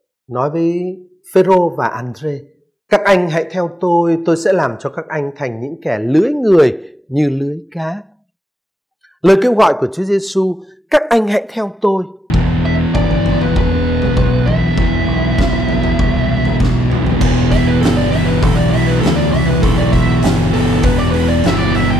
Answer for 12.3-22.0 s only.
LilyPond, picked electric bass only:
\new Staff \with { instrumentName = "Picked electric bass" } { \clef bass \time 4/4 \key e \minor \tempo 4 = 99 e,,4 g,,4 e,,4 b,,4 | e,,8 b,,8 b,,4 c,4 b,,4 | e,,4 g,,4 b,,4 d,8 c,8 | b,,4 g,,8 g,,8 e,,4 g,,4 | }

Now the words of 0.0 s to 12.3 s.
nói với Phêrô và Andre. Các anh hãy theo tôi, tôi sẽ làm cho các anh thành những kẻ lưới người như lưới cá. Lời kêu gọi của Chúa Giêsu, các anh hãy theo tôi,